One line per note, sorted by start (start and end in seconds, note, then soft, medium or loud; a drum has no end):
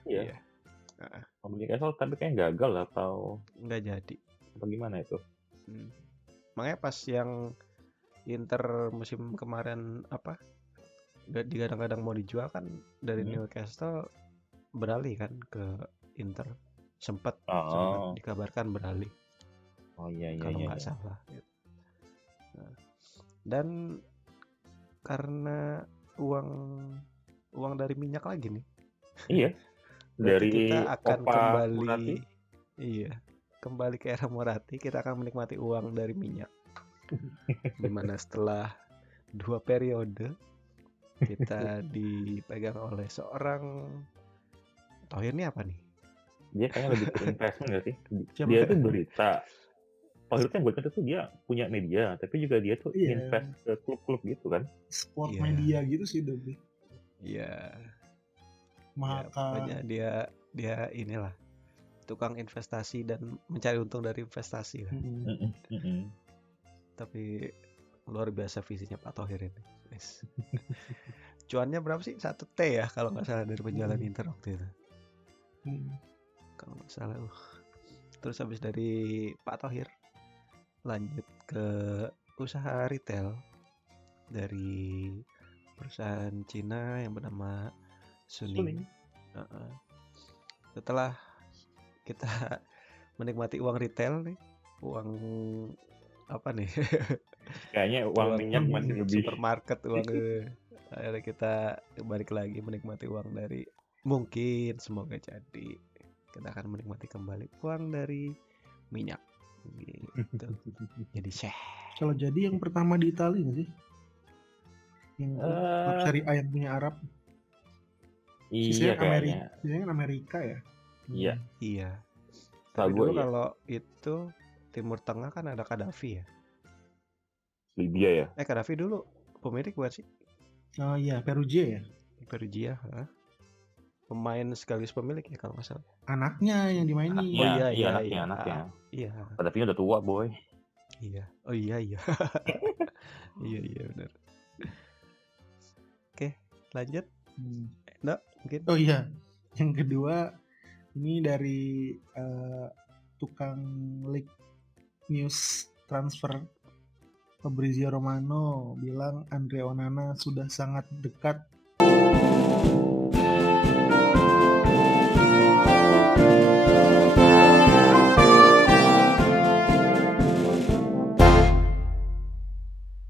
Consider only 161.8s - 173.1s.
161.80 162.07 C2 medium
161.80 162.09 F3 medium
161.80 162.11 C4 medium
161.80 162.84 C4 medium
161.80 162.09 F4 medium
161.80 162.88 A4 loud
161.80 162.88 A5 loud
161.87 snare medium
162.12 162.57 C2 medium
162.12 162.88 E3 medium
162.12 162.88 G3 medium
162.12 162.84 C4 medium
162.12 162.88 E4 medium
162.12 concert bass drum loud
162.12 snare medium
162.63 163.08 C2 medium
162.63 concert bass drum medium
162.63 snare medium
163.13 163.56 F2 medium
163.13 165.11 F3 medium
163.13 165.11 C4 medium
163.13 163.85 A4 loud
163.13 163.85 A5 medium
163.13 concert bass drum medium
163.13 snare medium
163.13 crash medium
163.39 163.48 F3 medium
163.39 163.48 C4 medium
163.39 163.48 F4 medium
163.39 snare medium
163.64 164.06 C2 medium
163.64 163.88 A3 medium
163.64 concert bass drum medium
163.64 snare medium
163.89 163.98 F3 medium
163.89 163.98 C4 medium
163.89 164.17 D4 medium
163.89 163.98 F4 medium
163.89 164.12 A#4 loud
163.89 164.12 A#5 medium
163.89 snare medium
164.13 164.56 F2 medium
164.13 164.39 C4 medium
164.13 164.65 C5 loud
164.13 164.61 C6 medium
164.13 concert bass drum medium
164.13 snare medium
164.27 snare medium
164.39 164.49 F3 medium
164.39 165.17 A3 medium
164.39 164.48 C4 medium
164.39 164.48 F4 medium
164.39 snare medium
164.64 165.06 C2 medium
164.64 165.15 A4 loud
164.64 165.11 A5 loud
164.64 concert bass drum medium
164.64 snare medium
164.90 164.99 F3 medium
164.90 164.99 C4 medium
164.90 164.99 F4 medium
165.14 165.57 A#2 medium
165.14 167.12 F3 medium
165.14 165.43 A#3 medium
165.14 167.12 D4 medium
165.14 165.62 A#4 loud
165.14 165.62 A#5 medium
165.14 concert bass drum medium
165.14 snare medium
165.14 crash soft
165.40 165.49 F3 medium
165.40 165.49 D4 medium
165.40 165.65 D4 medium
165.40 165.49 F4 medium
165.40 snare medium
165.65 166.04 F2 medium
165.65 165.77 F4 medium
165.65 166.12 G4 loud
165.65 166.16 G5 loud
165.65 concert bass drum medium
165.65 snare medium
165.91 166.00 F3 medium
165.91 166.00 D4 medium
165.91 166.15 E4 loud
165.91 166.00 F4 medium
165.91 snare medium
166.16 166.58 A#2 medium
166.16 167.13 D4 loud
166.16 167.17 F4 loud
166.16 167.13 F5 medium
166.16 concert bass drum loud
166.16 snare medium
166.29 snare medium
166.40 166.50 F3 medium
166.40 166.51 D4 medium
166.40 166.50 F4 medium
166.40 snare medium
166.66 167.08 F2 loud
166.66 concert bass drum medium
166.66 snare medium
166.91 167.00 F3 medium
166.91 167.00 D4 medium
166.91 167.00 F4 medium
167.16 167.58 F2 loud
167.16 168.13 F3 loud
167.16 167.44 C4 loud
167.16 168.14 C4 loud
167.16 167.88 A4 loud
167.16 167.88 A5 loud
167.16 concert bass drum loud
167.16 snare medium
167.16 crash soft
167.42 167.51 F3 medium
167.42 167.51 C4 medium
167.42 167.66 D4 loud
167.42 167.52 F4 medium
167.42 snare medium
167.66 168.09 C2 loud
167.66 168.19 C4 loud
167.66 concert bass drum medium
167.66 snare medium
167.91 168.02 F3 medium
167.91 168.02 C4 medium
167.91 168.02 F4 medium
167.91 168.17 C5 loud
167.91 167.98 C6 loud
167.91 snare medium
168.16 168.59 A#1 loud
168.16 168.63 F3 loud
168.16 168.67 A#3 medium
168.16 168.43 A#3 loud
168.16 168.64 D5 loud
168.16 168.64 D6 loud
168.16 concert bass drum medium
168.16 snare medium
168.30 snare medium
168.42 168.52 F3 medium
168.42 168.52 A#3 medium
168.42 168.68 D4 loud
168.42 168.52 F4 medium
168.42 snare medium
168.67 169.09 C2 loud
168.67 169.18 E3 medium
168.67 169.15 A#3 medium
168.67 169.17 C4 medium
168.67 169.14 G4 loud
168.67 169.18 G5 loud
168.67 concert bass drum medium
168.67 snare medium
168.93 169.02 E3 medium
168.93 169.02 A#3 medium
168.93 169.02 C4 medium
169.17 169.60 F2 medium
169.17 169.63 F3 medium
169.17 169.63 A3 medium
169.17 170.90 A3 medium
169.17 170.90 F4 loud
169.17 170.90 F5 medium
169.17 concert bass drum medium
169.17 snare medium
169.17 crash soft
169.43 169.52 F3 medium
169.43 169.52 A3 medium
169.43 169.52 C4 medium
169.43 snare medium
169.68 170.10 C2 medium
169.68 170.40 F3 medium
169.68 concert bass drum medium
169.68 snare medium
169.93 170.02 F3 medium
169.93 170.02 A3 medium
169.93 170.02 C4 medium
169.93 snare medium
170.18 170.60 F2 medium
170.18 concert bass drum medium
170.18 snare medium
170.43 170.52 F3 medium
170.43 170.55 G3 medium
170.43 170.52 A3 medium
170.43 170.52 C4 medium
170.68 171.11 C2 medium
170.68 171.15 A3 medium
170.68 concert bass drum medium
170.68 snare medium
170.94 171.03 F3 medium
170.94 171.03 A3 medium
170.94 171.03 C4 medium
171.18 171.40 F2 loud
171.18 171.40 F3 medium
171.18 171.41 F3 medium
171.18 171.40 A3 medium
171.18 171.40 C4 medium
171.18 171.40 F4 loud
171.18 171.47 F5 loud
171.18 concert bass drum loud
171.18 snare loud
171.18 crash medium